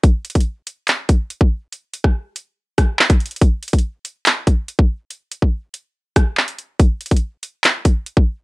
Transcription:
\new DrumStaff \with { instrumentName = "Drums" } \drummode { \time 4/4 \tempo 4 = 142 <hh bd>8 hh32 hh32 <hh bd>32 hh32 r8 hh8 <hc hh>8 <hh bd>8 hh16 bd8. | hh8 hh16 <bd ss>16 r8 hh8 r8 <hh bd ss>8 hc16 <hh bd>16 hh32 hh32 hh32 hh32 | <hh bd>8 hh32 hh32 <hh bd>32 hh32 r8 hh8 <hc hh>8 <hh bd>8 hh16 bd8. | hh8 hh16 bd16 r8 hh8 r8 <hh bd ss>8 hc16 hh16 hh8 |
<hh bd>8 hh32 hh32 <hh bd>32 hh32 r8 hh8 <hc hh>8 <hh bd>8 hh16 bd8. | }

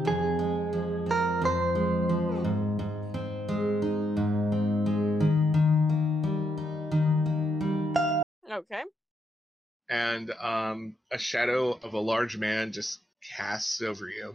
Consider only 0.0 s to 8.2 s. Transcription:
<<
  \new Staff \with { instrumentName = "Clean electric guitar" } { \time 4/4 \key ees \major \tempo 4 = 88 aes'4. bes'8 c''4. r8 | r1 | r2. r8 f''8 | }
  \new Staff \with { instrumentName = "Steel-string acoustic guitar" } { \clef bass \time 4/4 \key ees \major f,8 aes8 f8 c'8 f,8 aes8 f8 aes,8 | aes,8 c'8 aes8 ees'8 aes,8 c'8 aes8 ees8 | ees8 bes8 g8 ees'8 ees8 bes8 g4 | }
>>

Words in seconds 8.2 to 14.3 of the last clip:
okay. And um, a shadow of a large man just casts over you.